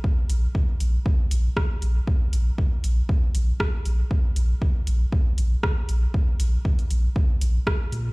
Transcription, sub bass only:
X:1
M:4/4
L:1/8
Q:"Swing 16ths" 1/4=118
K:Bblyd
V:1 name="Sub bass" clef=bass
z B,,, z B,,, z B,,, z B,,, | z B,,, z B,,, z B,,, z B,,, | z B,,, z B,,, z B,,, z B,,, | z B,,, z B,,, z B,,, z B,, |]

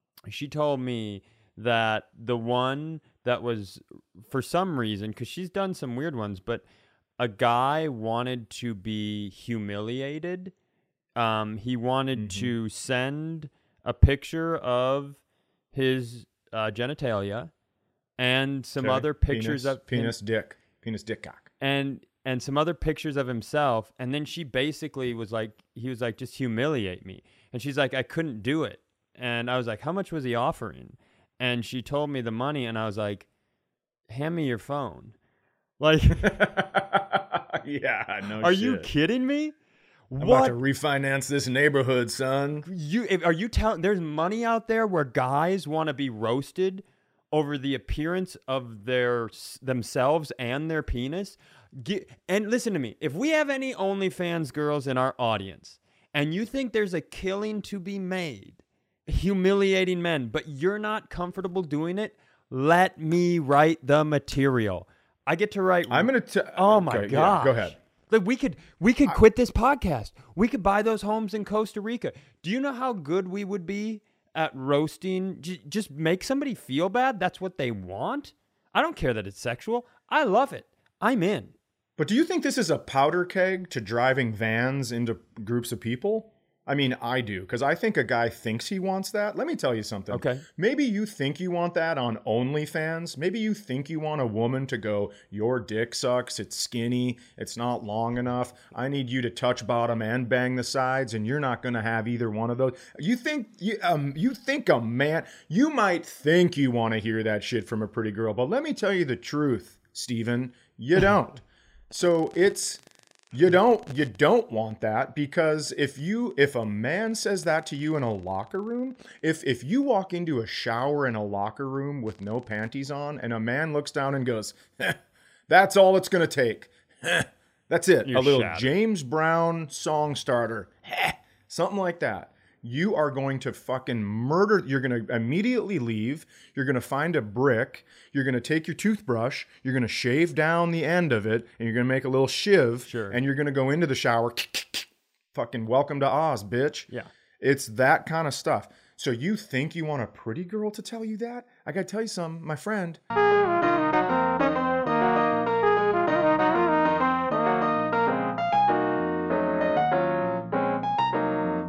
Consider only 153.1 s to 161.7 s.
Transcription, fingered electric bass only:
X:1
M:4/4
L:1/8
Q:1/4=196
K:Bbm
V:1 name="Fingered electric bass" clef=bass
B,,,3 C,,3 F,,2- | F,,3 E,,3 B,,,2- | B,,,3 C,,3 F,,2- | F,,3 E,,3 B,,,2- |
B,,,3 C,,3 F,,2- | F,,3 E,,3 B,,,2- | B,,,3 C,,3 F,,2 |]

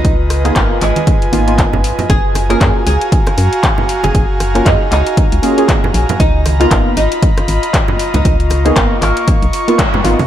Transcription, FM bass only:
X:1
M:4/4
L:1/16
Q:"Swing 16ths" 1/4=117
K:F#
V:1 name="FM bass" clef=bass
C,,4 G,,, z G,,, z3 G,,,4- G,,, z | F,,,4 F,, z C,, z3 F,, z4 F,,, | F,,,4 F,, z C,, z2 C,, z4 A,,, z | C,,4 G,,, z G,,, z3 G,,, z4 C,, |
C,,4 G,,, z G,,, z2 B,,, z4 G,,, z |]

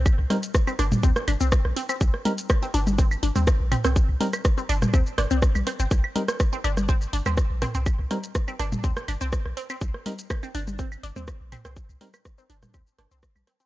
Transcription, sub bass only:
X:1
M:4/4
L:1/16
Q:1/4=123
K:Cm
V:1 name="Sub bass" clef=bass
z C,, z4 G,,, z E,, z G,,, C,, z B,,, z2 | C,, z4 z G,,,3 z G,,, E,, z B,,, z C,, | z C,, z4 G,,, z E,, z G,,, C,, z B,,, z G,,, | C,, z4 z G,,,3 z G,,, E,, z B,,, z C,, |
z C,, z4 G,,, z E,, z G,,, C,, z B,,, z2 | C,, z4 z G,,,3 z G,,, E,, z B,,, z C,, | z C,, z4 G,,, z E,, z G,,, C,, z B,,, z2 |]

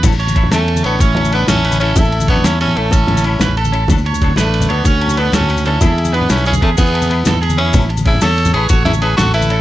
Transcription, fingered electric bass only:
X:1
M:12/8
L:1/8
Q:3/8=125
K:A
V:1 name="Fingered electric bass" clef=bass
A,,,3 E,,2 A,,, A,,,3 A,,,3 | A,,,3 E,,2 A,,, A,,,3 A,,,3 | D,,3 A,,,2 D,, D,,3 D,,3 | E,,3 B,,,2 E,, E,,3 E,,3 |
A,,,3 E,,2 A,,, A,,,3 A,,,3 |]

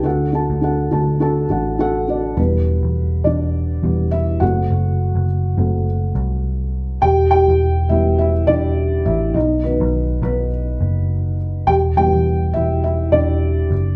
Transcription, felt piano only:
X:1
M:4/4
L:1/8
Q:"Swing 16ths" 1/4=103
K:Em
V:1 name="Felt piano"
[DFAf] [DFAa] [DFAf] [DFAa] [DFAa] [DFAf] [DFAf] [DFAd] | B3 [Dd]3 [Ee] [Ff]- | [Ff]4- [Ff] z3 | [Gg] [Gg]2 [Ee] [Ee] [Dd]2 [Ee] |
[^D^d] B2 [B,B]4 z | [Gg] [Gg]2 [Ee] [Ee] [Dd]3 |]
V:2 name="Felt piano" clef=bass
D,3 z4 z | [E,G,B,]3 z2 [E,G,B,] z [F,A,C]- | [F,A,C]2 z [F,A,C] z4 | z3 [E,G,B,] z4 |
z [^D,F,B,]3 z4 | z [E,G,B,]6 z |]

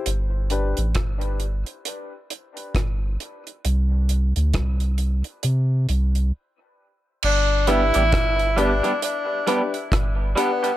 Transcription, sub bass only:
X:1
M:4/4
L:1/16
Q:"Swing 16ths" 1/4=67
K:G
V:1 name="Sub bass" clef=bass
G,,,3 A,,, G,,,3 z4 z G,,,2 z2 | C,,3 D,, C,,3 z C,2 C,,2 z4 | G,,,3 A,,, G,,,3 z4 z G,,,2 z2 |]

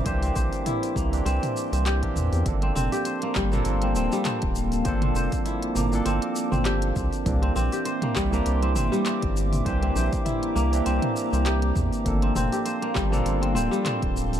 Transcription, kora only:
X:1
M:4/4
L:1/16
Q:"Swing 16ths" 1/4=100
K:Cmix
V:1 name="Kora"
c C c z E z B,2 C z2 C G z3 | z C C G c B, G, B, z C C G, C4 | c C c z E z B,2 C z2 C G z3 | z C C G c B, G, B, z C C G, C4 |
c C c z E z B,2 C z2 C G z3 | z C C G c B, G, B, z C C G, C4 |]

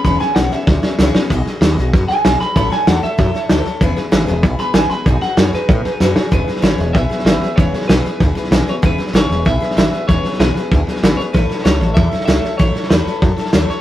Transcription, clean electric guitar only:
X:1
M:4/4
L:1/8
Q:1/4=191
K:E
V:1 name="Clean electric guitar"
b g f e4 z | z4 z g2 b | b g f e4 z | z4 z b g b |
g f c B4 c | B2 c2 e2 e2 | c2 B2 z3 c | B2 c2 e2 e2 |
c2 B2 z3 c | B2 c2 e2 e2 | c2 B2 z3 c |]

